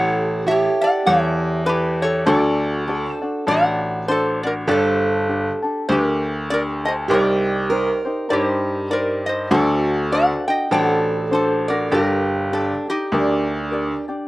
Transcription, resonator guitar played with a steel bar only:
0.00 0.44 C#5 medium
0.00 0.47 F#5 loud
0.48 0.82 C#5 medium
0.48 0.83 E5 medium
0.81 1.06 D5 medium
0.81 1.06 F#5 loud
1.07 1.64 C#5 medium
1.07 1.69 E5 medium
1.66 2.01 G4 medium
1.66 2.03 B4 medium
2.02 2.26 A4 medium
2.02 2.26 C#5 medium
2.26 3.44 A4 medium
2.26 3.11 D5 medium
3.11 3.50 C5 medium
3.48 4.05 D5 medium
3.48 4.10 F#5 loud
4.08 4.43 A4 medium
4.08 4.43 C5 medium
4.43 4.53 A#4 medium
4.43 4.50 D5 medium
4.69 5.86 A4 medium
4.69 5.85 C5 medium
5.89 6.46 G4 medium
5.89 6.51 A#4 medium
6.50 6.62 A#4 medium
6.50 6.60 D5 medium
6.85 6.94 C5 medium
6.85 6.92 D#5 medium
7.11 8.28 A#4 medium
7.11 8.34 D5 medium
8.30 8.88 G4 medium
8.30 8.92 C5 medium
8.91 9.24 A#4 medium
8.91 9.26 D5 medium
9.26 9.50 C5 medium
9.26 9.51 D#5 medium
9.51 10.08 A4 medium
9.51 10.13 D5 loud
10.12 10.46 D5 medium
10.12 10.44 F#5 medium
10.48 10.71 D#5 medium
10.48 10.72 G5 medium
10.72 11.29 D5 medium
10.72 11.28 F#5 medium
11.33 11.66 A4 medium
11.33 11.68 C5 medium
11.68 11.91 A#4 medium
11.68 11.93 D5 medium
11.92 12.49 G4 medium
11.92 12.53 A#4 medium
12.53 12.86 D4 medium
12.53 12.89 A4 medium
12.90 14.05 D#4 medium
12.90 14.05 G4 medium

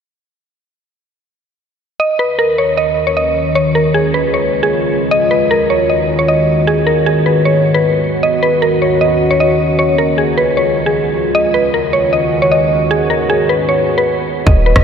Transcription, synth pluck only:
2.00 2.17 D#5 medium
2.19 2.36 B4 medium
2.39 2.56 A#4 medium
2.58 2.75 C#5 medium
2.77 3.05 D#5 medium
3.07 3.15 C#5 medium
3.17 3.53 D#5 medium
3.55 3.73 C#5 medium
3.75 3.92 A#4 medium
3.94 4.12 G#4 medium
4.14 4.31 B4 medium
4.34 4.61 C#5 medium
4.63 5.09 G#4 medium
5.11 5.29 D#5 loud
5.31 5.48 B4 medium
5.51 5.68 A#4 medium
5.70 5.87 C#5 medium
5.90 6.17 D#5 medium
6.19 6.27 C#5 medium
6.28 6.65 D#5 medium
6.67 6.84 G#4 medium
6.87 7.04 A#4 medium
7.06 7.23 G#4 medium
7.26 7.43 B4 medium
7.45 7.73 C#5 medium
7.74 8.20 B4 medium
8.23 8.40 D#5 medium
8.43 8.60 B4 medium
8.62 8.79 A#4 medium
8.82 8.99 C#5 medium
9.01 9.29 D#5 medium
9.31 9.39 C#5 medium
9.40 9.77 D#5 medium
9.79 9.96 C#5 medium
9.98 10.16 A#4 medium
10.18 10.35 G#4 medium
10.38 10.55 B4 medium
10.57 10.85 C#5 medium
10.86 11.32 G#4 medium
11.35 11.52 D#5 loud
11.54 11.71 B4 medium
11.74 11.91 A#4 medium
11.93 12.10 C#5 medium
12.13 12.40 D#5 medium
12.42 12.51 C#5 medium
12.52 12.88 D#5 medium
12.91 13.08 G#4 medium
13.10 13.27 A#4 medium
13.30 13.47 G#4 medium
13.49 13.66 B4 medium
13.69 13.96 C#5 medium
13.98 14.44 B4 medium
14.46 14.64 D#5 medium
14.66 14.83 B4 medium

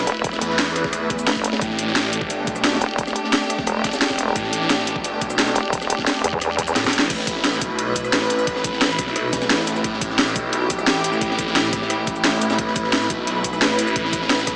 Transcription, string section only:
0.00 7.06 A3 medium
0.00 1.58 E4 medium
0.00 1.59 B4 medium
1.61 7.06 D4 medium
1.61 7.08 G4 medium
7.10 14.55 A3 medium
7.10 14.55 E4 medium
7.10 9.83 B4 medium
9.84 12.58 G4 medium
12.59 14.55 B4 medium

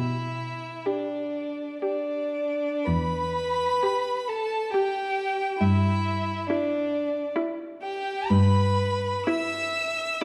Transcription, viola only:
0.86 1.59 G4 soft
1.82 2.62 G4 soft
3.83 4.51 G4 medium
4.74 5.40 G4 medium
6.50 7.17 E4 medium
7.36 8.06 E4 medium
9.27 9.99 E4 medium

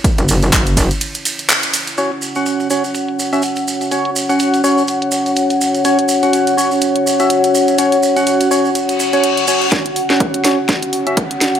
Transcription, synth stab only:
1.98 2.11 C#4 medium
1.98 2.11 F#4 medium
1.98 2.11 C#5 loud
2.36 2.68 C#4 medium
2.36 2.68 F#4 medium
2.36 2.68 F#5 medium
2.70 2.83 C#4 medium
2.70 2.83 F#4 medium
2.70 2.83 C#5 medium
3.33 3.42 C#4 medium
3.33 3.42 F#4 medium
3.33 3.42 E5 medium
3.91 4.10 C#4 medium
3.91 4.10 F#4 medium
3.91 4.10 C#5 medium
4.29 4.61 C#4 medium
4.29 4.61 F#4 medium
4.29 4.61 F#5 medium
4.64 4.83 C#4 medium
4.64 4.83 F#4 medium
4.64 4.83 C#5 loud
5.85 5.98 C#4 medium
5.85 5.98 F#4 medium
5.85 5.98 C#5 loud
6.23 6.55 C#4 medium
6.23 6.55 F#4 medium
6.23 6.55 F#5 medium
6.57 6.70 C#4 medium
6.57 6.70 F#4 medium
6.57 6.70 C#5 medium
7.20 7.29 C#4 medium
7.20 7.29 F#4 medium
7.20 7.29 E5 medium
7.78 7.97 C#4 medium
7.78 7.97 F#4 medium
7.78 7.97 C#5 medium
8.16 8.49 C#4 medium
8.16 8.49 F#4 medium
8.16 8.49 F#5 medium
8.51 8.70 C#4 medium
8.51 8.70 F#4 medium
8.51 8.70 C#5 loud
9.13 9.45 C#4 medium
9.13 9.45 F#4 medium
9.13 9.45 C#5 medium
9.48 9.67 C#4 medium
9.48 9.67 F#4 medium
9.48 9.67 C#5 medium
9.72 9.85 C#4 medium
9.72 9.85 F#4 medium
9.72 9.85 C#5 loud
10.10 10.42 C#4 medium
10.10 10.42 F#4 medium
10.10 10.42 F#5 medium
10.44 10.57 C#4 medium
10.44 10.57 F#4 medium
10.44 10.57 C#5 medium
11.07 11.16 C#4 medium
11.07 11.16 F#4 medium
11.07 11.16 E5 loud

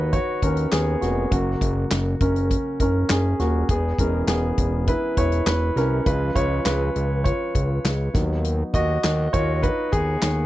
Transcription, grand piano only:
0.00 1.33 D#3 soft
0.00 1.32 F#3 soft
0.00 0.73 B3 soft
0.00 1.33 D#4 medium
0.00 0.14 F#4 medium
0.00 1.33 B4 medium
0.00 0.13 C#5 medium
0.00 1.34 D#5 medium
0.13 0.41 F#4 medium
0.13 0.40 C#5 medium
0.43 0.71 C#4 medium
0.43 0.73 A#4 medium
0.72 1.00 B3 medium
0.72 1.03 G#4 medium
1.01 1.30 A#3 soft
1.01 1.31 F#4 medium
1.31 3.65 C#3 soft
1.31 3.65 F#3 soft
1.31 1.87 A#3 medium
1.31 1.87 F#4 medium
2.21 2.77 C#4 medium
2.21 2.76 A#4 medium
2.81 2.89 C#4 medium
2.81 2.87 A#4 medium
3.11 3.39 C#4 medium
3.11 3.41 G#4 medium
3.40 3.68 A#3 soft
3.40 3.67 F#4 medium
3.70 3.98 B3 medium
3.70 4.00 G#4 medium
3.99 6.03 E3 soft
3.99 6.03 G#3 soft
3.99 4.28 B3 soft
3.99 4.27 C#4 medium
3.99 4.30 A#4 medium
4.28 4.84 B3 medium
4.28 4.89 G#4 medium
4.88 5.16 E4 medium
4.88 5.16 B4 medium
5.18 5.46 E4 medium
5.18 5.48 C#5 medium
5.46 5.75 E4 medium
5.46 5.77 B4 medium
5.77 6.05 C#4 medium
5.77 6.08 A#4 medium
6.06 6.46 F3 soft
6.06 6.46 G#3 soft
6.06 6.47 C#4 medium
6.06 6.35 F4 medium
6.06 6.37 B4 medium
6.36 6.64 F4 medium
6.36 6.67 C#5 medium
6.65 7.22 F4 medium
6.65 7.27 B4 medium
7.24 8.11 F4 medium
7.24 8.10 C#5 medium
8.13 8.99 F#3 soft
8.13 9.00 B3 soft
8.13 9.00 D#4 medium
8.74 9.30 F#4 medium
8.74 9.30 D#5 medium
9.33 9.62 F4 medium
9.33 9.64 C#5 medium
9.63 9.91 D#4 medium
9.63 9.91 B4 medium
9.92 10.46 B3 medium
9.92 10.46 G#4 loud

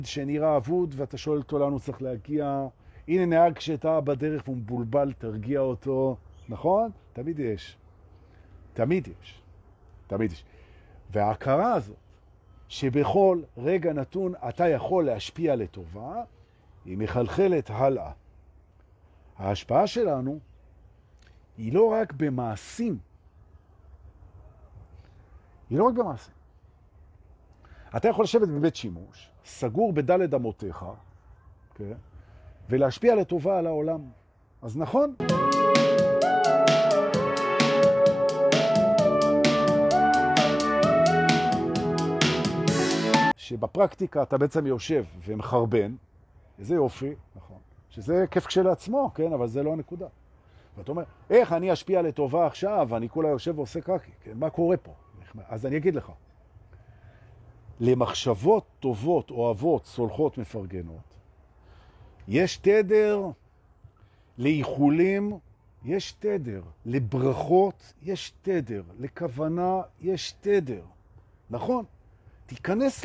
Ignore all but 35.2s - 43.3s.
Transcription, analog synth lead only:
35.29 36.18 C#5 loud
36.21 36.46 F#5 loud
36.45 36.90 E5 loud
36.91 37.01 D5 medium
37.14 38.54 C#5 loud
38.52 38.98 E5 loud
38.98 39.41 D5 loud
39.45 39.88 D5 medium
39.91 40.38 F#5 loud
40.37 40.59 D5 medium
40.60 40.85 D5 medium
40.83 41.06 E5 loud
41.06 41.49 F#5 medium
43.14 43.32 A5 loud

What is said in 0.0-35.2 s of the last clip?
שנראה אבוד ואתה שואל אותו לאן הוא צריך להגיע. הנה נהג שאתה בדרך והוא מבולבל, תרגיע אותו. נכון? תמיד יש. תמיד יש. תמיד יש. וההכרה הזאת, שבכל רגע נתון אתה יכול להשפיע לטובה, היא מחלחלת הלאה. ההשפעה שלנו היא לא רק במעשים, היא לא רק במעשים. אתה יכול לשבת בבית שימוש, סגור בדלת אמותיך, כן? ולהשפיע לטובה על העולם. אז נכון